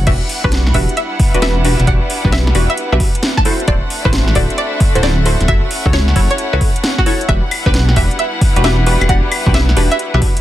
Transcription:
Already playing: string section F#4 F#5
0.06 detuned saw bass E1, violin section G3 B3 D4 F#5, synth stab D4 F#4 G4 B4, string section E4, synth pluck E5, kick, closed hi-hat, crash
0.29 open hi-hat
0.44 detuned saw bass B1, synth stab D4 F#4 G4 B4, synth pluck B4, kick
0.52 snare, closed hi-hat
0.63 string section B4, snare
0.74 detuned saw bass E1, synth stab D4 F#4 G4 B4, synth pluck E5, kick, open hi-hat
0.89 closed hi-hat
0.97 synth pluck E5, closed hi-hat
1.20 kick, open hi-hat
1.34 detuned saw bass E1, synth stab D4 F#4 G4 B4, closed hi-hat
1.42 synth stab D4 F#4 G4 B4, synth pluck E5, snare, closed hi-hat
1.65 synth stab D4 F#4 G4 B4, open hi-hat
1.80 detuned saw bass E1, snare, closed hi-hat
1.87 detuned saw bass E1, synth stab D4 F#4 G4 D5, synth pluck F#5, kick, closed hi-hat
2.10 open hi-hat
2.25 detuned saw bass B1, synth stab D4 F#4 G4 B4, kick, snare
2.32 synth pluck E5, snare, closed hi-hat
2.47 snare
2.55 detuned saw bass E1, synth stab D4 F#4 G4 B4, open hi-hat
2.70 synth pluck E5, closed hi-hat
2.78 closed hi-hat
2.92 detuned saw bass B1, synth stab D4 F#4 G4 B4, synth pluck E5
3.00 kick, open hi-hat
3.15 closed hi-hat
3.23 snare, closed hi-hat
3.37 synth pluck A5, kick, snare
3.45 violin section A3 C4 E4, string section D4, synth stab E4 F#4 A4 C5, open hi-hat
3.60 closed hi-hat
3.68 detuned saw bass D1, synth stab E4 F#4 A4 C5, synth pluck D5, kick, closed hi-hat
3.86 string section A4 E5
3.90 open hi-hat
4.05 detuned saw bass A1, synth stab E4 F#4 A4 C5, synth pluck B4, kick
4.13 snare, closed hi-hat
4.28 snare
4.35 detuned saw bass D1, synth stab E4 F#4 A4 C5, synth pluck D5, kick, open hi-hat
4.50 closed hi-hat
4.58 synth pluck D5, closed hi-hat
4.80 kick, open hi-hat
4.95 detuned saw bass D1, synth stab E4 F#4 A4 C5, closed hi-hat
5.03 synth stab E4 F#4 A4 C5, synth pluck D5, snare, closed hi-hat
5.26 synth stab E4 F#4 A4 C5, open hi-hat
5.41 detuned saw bass D1, snare, closed hi-hat
5.48 detuned saw bass F#1, violin section A3 C#4 E4, synth stab E4 F#4 A4 E5, synth pluck E5, kick, closed hi-hat
5.71 open hi-hat
5.86 detuned saw bass C#2, synth stab E4 F#4 A4 C#5, kick, snare
5.90 string section C#5, synth pluck C#5, snare, closed hi-hat
6.02 string section F#5
6.08 snare
6.16 detuned saw bass F#1, synth stab E4 F#4 A4 C#5, kick, open hi-hat
6.31 synth pluck C#5, closed hi-hat
6.38 closed hi-hat
6.53 detuned saw bass C#2, synth stab E4 F#4 A4 C#5, synth pluck B4
6.61 kick, open hi-hat
6.76 closed hi-hat
6.84 snare, closed hi-hat
6.98 synth pluck F#4, kick, snare
7.06 synth stab E4 F#4 A4 C#5, open hi-hat
7.21 closed hi-hat
7.29 detuned saw bass E1, violin section G3 B3 D4, synth stab D4 F#4 G4 B4, string section E4, synth pluck E5, kick, closed hi-hat
7.51 string section B4, open hi-hat, claves
7.66 detuned saw bass B1, synth stab D4 F#4 G4 B4, synth pluck B4, kick
7.74 snare, closed hi-hat
7.89 snare
7.96 detuned saw bass E1, synth stab D4 F#4 G4 B4, synth pluck E5, kick, open hi-hat
8.11 closed hi-hat
8.19 synth pluck E5, closed hi-hat
8.41 kick, open hi-hat
8.56 detuned saw bass E1, synth stab D4 F#4 G4 B4, closed hi-hat
8.64 synth stab D4 F#4 G4 B4, synth pluck E5, snare, closed hi-hat
8.87 synth stab D4 F#4 G4 B4, open hi-hat
9.01 detuned saw bass E1, snare, closed hi-hat, claves
9.09 detuned saw bass E1, synth stab D4 F#4 G4 D5, synth pluck F#5, kick, closed hi-hat
9.32 open hi-hat, claves
9.46 detuned saw bass B1, synth stab D4 F#4 G4 B4, kick, snare
9.54 synth pluck E5, snare, closed hi-hat
9.69 snare
9.77 detuned saw bass E1, synth stab D4 F#4 G4 B4, open hi-hat
9.92 synth pluck E5, closed hi-hat
9.99 closed hi-hat
10.14 detuned saw bass B1, synth stab D4 F#4 G4 B4, synth pluck E5
10.22 kick, open hi-hat
10.37 closed hi-hat

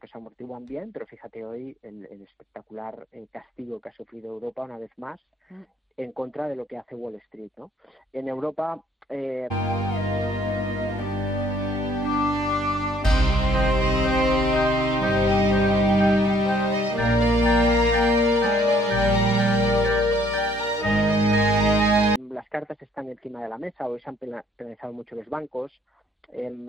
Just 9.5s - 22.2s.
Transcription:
Already playing: double bass section G1, harp G2 A#3 D#4, cello section G2, viola section A#3, violin section D#4 F4, flute section G5
9.95 harp F4, flute section D#5
10.46 harp D#4
10.99 harp G2, viola section B3, violin section D4 G4, flute section D5
11.51 harp B3
12.02 cello section D4, flute section D6
12.54 harp D4
13.04 double bass section C2, harp C3, cello section C4, violin section D#4 G4, viola section D#4, french horn section G4 D#5, clarinet D#5, oboe G5, flute section C6, concert bass drum, crash
13.30 violin section G4
13.54 harp D#3, violin section C5, clarinet D#5, oboe G5
13.81 violin section D#5
14.04 violin section C5, clarinet D#5, oboe G5
14.31 violin section G4
14.52 violin section D#4, harp D#4, clarinet D#5, oboe G5
14.79 violin section G4
15.02 double bass section G1, cello section G3, harp C4, violin section C5, clarinet D#5, oboe G5, flute section G5
15.28 violin section D#5
15.52 violin section C5, clarinet D#5, oboe G5
15.77 violin section G4
16.00 violin section D#4, clarinet D#5, oboe G5
16.25 violin section G4
16.48 harp D#4, violin section C5, clarinet D#5, oboe G5
16.72 violin section D#5
16.96 double bass section A#1, harp A#2, cello section A#3, violin section A#4 D5, viola section A#4, french horn section A#4 D5, clarinet D5, oboe G5, flute section A#5
17.20 violin section D5
17.45 harp A#3, clarinet D5, violin section G5, oboe G5
17.71 violin section A#5
17.93 harp A#4, clarinet D5, oboe G5, violin section G5
18.20 violin section D5
18.42 cello section G#3, harp D4, violin section A#4, clarinet D5, oboe G5, flute section G#5
18.68 violin section D5
18.90 double bass section A#1, harp A#2, cello section G3, clarinet D5, oboe G5, violin section G5, flute section G5
19.15 violin section A#5
19.39 harp A#3, clarinet D5, violin section G5, oboe G5
19.63 violin section D5
19.84 harp G4, violin section A#4, clarinet D5, oboe G5
20.11 violin section D5
20.33 harp D4, clarinet D5, oboe G5, violin section G5
20.61 violin section A#5
20.83 double bass section G#1, harp G#2, cello section G#3, viola section D#4, french horn section A#4 D#5, violin section A#4 D#5, clarinet D#5, flute section G#5, oboe A#5
21.10 violin section D#5
21.31 harp A#3, clarinet D#5, violin section G#5, oboe A#5
21.57 violin section A#5
21.79 harp G#4, clarinet D#5, violin section G#5, oboe A#5
22.05 violin section D#5

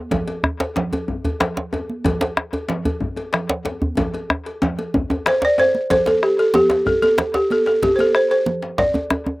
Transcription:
0.11 bombo rim, bombo low, cowbell, djembe slap, djembe tone, djembe bass, low conga
0.28 cowbell, djembe tone, high conga
0.44 bombo rim, djembe bass
0.60 cowbell, djembe slap
0.76 djembe slap, djembe tone, low conga
0.93 cowbell, djembe tone, high conga
1.08 bombo low, djembe bass
1.24 cowbell, djembe slap, djembe tone, djembe bass
1.40 bombo rim, cowbell, djembe slap, low conga
1.57 djembe slap, high conga
1.73 bombo rim, cowbell, djembe slap, djembe tone
1.90 high conga
2.04 bombo rim, bombo low, cowbell, djembe slap, djembe bass, low conga
2.21 cowbell, djembe slap, djembe tone
2.37 bombo rim, djembe slap
2.53 cowbell, djembe tone
2.68 djembe slap, djembe tone, low conga
2.85 cowbell, high conga, djembe bass
3.00 bombo low, djembe bass
3.16 cowbell, djembe slap, djembe tone
3.33 bombo rim, cowbell, djembe slap, low conga
3.49 djembe slap
3.65 bombo rim, cowbell, djembe slap, djembe tone
3.82 high conga, djembe bass
3.97 bombo low, cowbell, djembe slap, djembe tone, high conga, djembe bass, low conga
4.14 bombo rim, cowbell, djembe slap, djembe tone
4.29 bombo rim, djembe slap, djembe tone, high conga
4.46 cowbell, djembe slap
4.62 djembe slap, djembe tone, low conga
4.79 cowbell, high conga
4.94 bombo low, djembe tone, djembe bass
5.10 cowbell, djembe tone, high conga
5.26 balafon C5, bombo rim, cowbell, djembe slap, low conga
5.42 balafon D5, bombo rim, djembe slap
5.58 balafon C5, cowbell, djembe tone
5.75 bombo rim, high conga
5.90 balafon C5, bombo low, cowbell, djembe slap, high conga, djembe bass, low conga
6.06 balafon A4, cowbell, djembe slap, djembe tone, high conga
6.22 balafon G4, bombo rim, djembe slap
6.38 balafon A4, cowbell, djembe slap
6.54 balafon G4, djembe slap, high conga, low conga
6.70 cowbell, djembe slap
6.86 balafon A4, bombo low, high conga, djembe bass
7.02 balafon A4, cowbell, djembe tone, high conga
7.18 bombo rim, cowbell, djembe slap, high conga, low conga
7.34 balafon G4, djembe slap
7.50 balafon A4, cowbell, djembe slap, high conga
7.66 balafon A4, djembe slap
7.82 balafon G4, bombo low, cowbell, high conga, djembe bass, low conga
7.96 balafon C5, cowbell, djembe slap, djembe tone, high conga
8.00 balafon A4
8.14 balafon C5, bombo rim, djembe slap
8.30 balafon C5, cowbell, djembe slap
8.46 high conga, low conga
8.62 djembe slap
8.78 balafon D5, bombo low, djembe slap, high conga, djembe bass
8.94 cowbell, djembe tone, high conga
9.10 bombo rim, cowbell, high conga, djembe tone, low conga
9.26 djembe slap, djembe tone

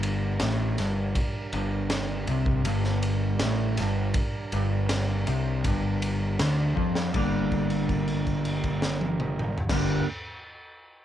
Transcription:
Already playing: picked electric bass G1, clean electric guitar G2, transistor combo organ G3 D4 A#4
0.03 ride
0.40 picked electric bass A1, clean electric guitar A2, snare, ride
0.78 picked electric bass G1, clean electric guitar G2, snare, ride
1.15 kick, ride
1.53 picked electric bass G1, clean electric guitar G2, ride
1.90 snare, ride
2.27 picked electric bass C2, clean electric guitar C3, ride
2.46 kick
2.64 picked electric bass G1, clean electric guitar G2, ride
2.84 snare
3.03 ride
3.39 picked electric bass A1, clean electric guitar A2, snare, ride
3.77 picked electric bass G1, clean electric guitar G2, snare, ride
4.14 kick, ride
4.52 picked electric bass G1, clean electric guitar G2, ride
4.89 snare, ride
5.27 picked electric bass C2, clean electric guitar C3, ride
5.64 picked electric bass G1, clean electric guitar G2, kick, ride
6.02 ride
6.39 picked electric bass D2, clean electric guitar D3, snare, ride
6.76 picked electric bass F2, clean electric guitar F3, kick
6.95 snare
7.13 picked electric bass G1, clean electric guitar G2 D3 G3 A#3 D4, kick, crash
7.17 transistor combo organ G3 A#3 D4 A#4
7.52 kick, crash
7.70 crash
7.89 kick, crash
8.08 crash
8.27 kick, crash
8.45 crash
8.64 kick, crash
8.82 snare
9.01 high tom
9.20 mid tom
9.39 mid tom
9.58 floor tom
9.69 picked electric bass G1, clean electric guitar G2 D3 G3 A#3, transistor combo organ G3 A#3 D4 A#4, kick, snare, crash
9.73 clean electric guitar D4

